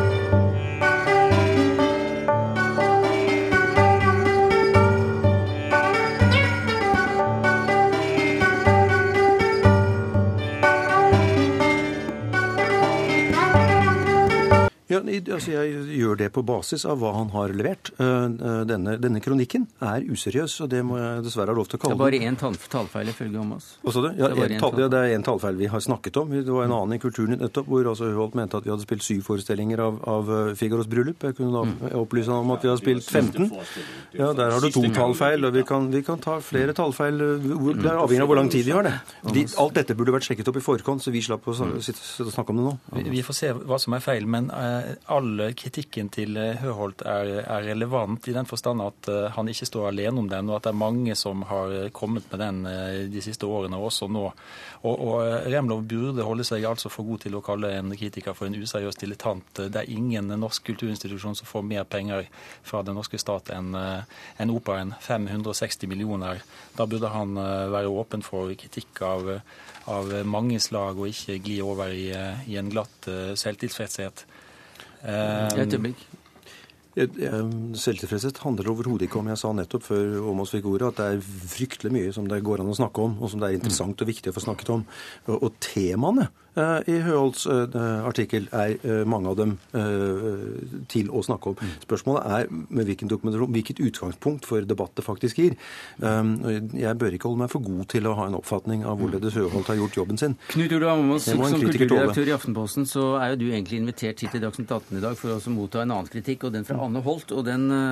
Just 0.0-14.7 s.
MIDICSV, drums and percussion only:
0, 0, Header, 1, 2, 480
1, 0, Start_track
1, 0, Tempo, 489396
1, 2244, Time_signature, 5, 2, 24, 8
1, 14399, End_track
2, 0, Start_track
2, 0, Title_t, "Tabla"
2, 318, Note_on_c, 9, 63, 72
2, 318, Note_on_c, 9, 64, 64
2, 416, Note_off_c, 9, 63, 0
2, 416, Note_off_c, 9, 64, 0
2, 797, Note_on_c, 9, 60, 63
2, 895, Note_off_c, 9, 60, 0
2, 1040, Note_on_c, 9, 60, 51
2, 1139, Note_off_c, 9, 60, 0
2, 1278, Note_on_c, 9, 63, 71
2, 1278, Note_on_c, 9, 64, 57
2, 1376, Note_off_c, 9, 63, 0
2, 1376, Note_off_c, 9, 64, 0
2, 1752, Note_on_c, 9, 60, 69
2, 1850, Note_off_c, 9, 60, 0
2, 2238, Note_on_c, 9, 60, 67
2, 2336, Note_off_c, 9, 60, 0
2, 2725, Note_on_c, 9, 63, 70
2, 2823, Note_off_c, 9, 63, 0
2, 2969, Note_on_c, 9, 60, 50
2, 3067, Note_off_c, 9, 60, 0
2, 3220, Note_on_c, 9, 62, 67
2, 3318, Note_off_c, 9, 62, 0
2, 3342, Note_on_c, 9, 62, 52
2, 3440, Note_off_c, 9, 62, 0
2, 3462, Note_on_c, 9, 37, 50
2, 3560, Note_off_c, 9, 37, 0
2, 3577, Note_on_c, 9, 62, 48
2, 3675, Note_off_c, 9, 62, 0
2, 3700, Note_on_c, 9, 60, 66
2, 3700, Note_on_c, 9, 64, 59
2, 3798, Note_off_c, 9, 60, 0
2, 3798, Note_off_c, 9, 64, 0
2, 3944, Note_on_c, 9, 64, 47
2, 4042, Note_off_c, 9, 64, 0
2, 4179, Note_on_c, 9, 62, 70
2, 4277, Note_off_c, 9, 62, 0
2, 4302, Note_on_c, 9, 62, 53
2, 4400, Note_off_c, 9, 62, 0
2, 4421, Note_on_c, 9, 37, 56
2, 4520, Note_off_c, 9, 37, 0
2, 4541, Note_on_c, 9, 62, 51
2, 4639, Note_off_c, 9, 62, 0
2, 4658, Note_on_c, 9, 60, 89
2, 4658, Note_on_c, 9, 64, 80
2, 4756, Note_off_c, 9, 60, 0
2, 4756, Note_off_c, 9, 64, 0
2, 5139, Note_on_c, 9, 63, 75
2, 5139, Note_on_c, 9, 64, 62
2, 5237, Note_off_c, 9, 63, 0
2, 5237, Note_off_c, 9, 64, 0
2, 5615, Note_on_c, 9, 60, 66
2, 5713, Note_off_c, 9, 60, 0
2, 6089, Note_on_c, 9, 63, 71
2, 6089, Note_on_c, 9, 64, 65
2, 6187, Note_off_c, 9, 63, 0
2, 6187, Note_off_c, 9, 64, 0
2, 6564, Note_on_c, 9, 62, 65
2, 6662, Note_off_c, 9, 62, 0
2, 6688, Note_on_c, 9, 62, 51
2, 6786, Note_off_c, 9, 62, 0
2, 6804, Note_on_c, 9, 37, 56
2, 6902, Note_off_c, 9, 37, 0
2, 6927, Note_on_c, 9, 62, 51
2, 7025, Note_off_c, 9, 62, 0
2, 7053, Note_on_c, 9, 60, 66
2, 7151, Note_off_c, 9, 60, 0
2, 7295, Note_on_c, 9, 60, 56
2, 7393, Note_off_c, 9, 60, 0
2, 7536, Note_on_c, 9, 63, 74
2, 7634, Note_off_c, 9, 63, 0
2, 8021, Note_on_c, 9, 62, 70
2, 8119, Note_off_c, 9, 62, 0
2, 8138, Note_on_c, 9, 62, 55
2, 8236, Note_off_c, 9, 62, 0
2, 8255, Note_on_c, 9, 37, 49
2, 8353, Note_off_c, 9, 37, 0
2, 8379, Note_on_c, 9, 62, 51
2, 8477, Note_off_c, 9, 62, 0
2, 8499, Note_on_c, 9, 60, 63
2, 8499, Note_on_c, 9, 64, 59
2, 8597, Note_off_c, 9, 60, 0
2, 8597, Note_off_c, 9, 64, 0
2, 8743, Note_on_c, 9, 62, 54
2, 8841, Note_off_c, 9, 62, 0
2, 8983, Note_on_c, 9, 62, 72
2, 9082, Note_off_c, 9, 62, 0
2, 9105, Note_on_c, 9, 62, 53
2, 9203, Note_off_c, 9, 62, 0
2, 9225, Note_on_c, 9, 37, 55
2, 9323, Note_off_c, 9, 37, 0
2, 9342, Note_on_c, 9, 62, 49
2, 9441, Note_off_c, 9, 62, 0
2, 9463, Note_on_c, 9, 60, 92
2, 9463, Note_on_c, 9, 64, 80
2, 9561, Note_off_c, 9, 60, 0
2, 9561, Note_off_c, 9, 64, 0
2, 9947, Note_on_c, 9, 63, 74
2, 9947, Note_on_c, 9, 64, 65
2, 10046, Note_off_c, 9, 63, 0
2, 10046, Note_off_c, 9, 64, 0
2, 10425, Note_on_c, 9, 60, 70
2, 10523, Note_off_c, 9, 60, 0
2, 10659, Note_on_c, 9, 60, 51
2, 10757, Note_off_c, 9, 60, 0
2, 10903, Note_on_c, 9, 63, 68
2, 10903, Note_on_c, 9, 64, 59
2, 11001, Note_off_c, 9, 63, 0
2, 11001, Note_off_c, 9, 64, 0
2, 11377, Note_on_c, 9, 60, 73
2, 11476, Note_off_c, 9, 60, 0
2, 11855, Note_on_c, 9, 62, 65
2, 11953, Note_off_c, 9, 62, 0
2, 12101, Note_on_c, 9, 62, 54
2, 12199, Note_off_c, 9, 62, 0
2, 12336, Note_on_c, 9, 63, 76
2, 12434, Note_off_c, 9, 63, 0
2, 12576, Note_on_c, 9, 60, 56
2, 12674, Note_off_c, 9, 60, 0
2, 12817, Note_on_c, 9, 62, 69
2, 12915, Note_off_c, 9, 62, 0
2, 12931, Note_on_c, 9, 62, 53
2, 13029, Note_off_c, 9, 62, 0
2, 13046, Note_on_c, 9, 37, 51
2, 13144, Note_off_c, 9, 37, 0
2, 13168, Note_on_c, 9, 62, 53
2, 13266, Note_off_c, 9, 62, 0
2, 13280, Note_on_c, 9, 60, 70
2, 13280, Note_on_c, 9, 64, 63
2, 13379, Note_off_c, 9, 60, 0
2, 13379, Note_off_c, 9, 64, 0
2, 13516, Note_on_c, 9, 64, 50
2, 13614, Note_off_c, 9, 64, 0
2, 13757, Note_on_c, 9, 62, 74
2, 13855, Note_off_c, 9, 62, 0
2, 13879, Note_on_c, 9, 62, 54
2, 13977, Note_off_c, 9, 62, 0
2, 13997, Note_on_c, 9, 37, 56
2, 14095, Note_off_c, 9, 37, 0
2, 14115, Note_on_c, 9, 62, 54
2, 14213, Note_off_c, 9, 62, 0
2, 14234, Note_on_c, 9, 60, 86
2, 14234, Note_on_c, 9, 64, 84
2, 14332, Note_off_c, 9, 60, 0
2, 14332, Note_off_c, 9, 64, 0
2, 14399, End_track
0, 0, End_of_file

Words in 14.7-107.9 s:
Ja, altså Jeg gjør det på basis av hva han har levert. Denne, denne kronikken er useriøs, og det må jeg dessverre ha lov til å kalle det. Det er bare én tallfeil ifølge om oss. Hva sa du? Ja, det, er tall, ja, det er én tallfeil vi har snakket om. Det var en annen i Kulturen nettopp, hvor altså Høholt mente at vi hadde spilt syv forestillinger av, av Figaros bryllup. Jeg kunne da mm. opplyse ham om at vi har spilt 15. Ja, Der har du to tallfeil, og vi kan, vi kan ta flere tallfeil. Det er avhengig av hvor lang tid vi har det. De, alt dette burde vært sjekket opp i forkant, så vi slapp å snakke om det nå. Vi, får se hva som er feil. men all kritikken til Høholt er, er, relevant i den forstand at han ikke står alene om den, og at det er mange som har kommet med den de siste årene, også nå. Og, og Remlov burde holde seg altså for god til å kalle en kritiker for en useriøs dilettant. Det er ingen norsk kulturinstitusjon som får mer penger fra den norske stat enn en operaen. 560 millioner. Da burde han være åpen for kritikk av, av mange slag, og ikke gli over i, i en glatt selvtilfredshet. Et øyeblikk. Selvtilfredshet handler overhodet ikke om jeg sa nettopp før Åmås fikk ordet, at det er fryktelig mye som det går an å snakke om, og som det er interessant og viktig å få snakket om. Og temaene i Høholts artikkel er mange av dem til å snakke om. Spørsmålet er med hvilken dokumentasjon, hvilket utgangspunkt for debatt det faktisk gir. Jeg bør ikke holde meg for god til å ha en oppfatning av hvorledes Høholt har gjort jobben sin. Knut Olav Åmås, som kulturredaktør i Aftenposten, så er jo du egentlig invitert hit til Dagsnytt 18 i dag for å motta en annen kritikk, og den fra Anne Holt. Og den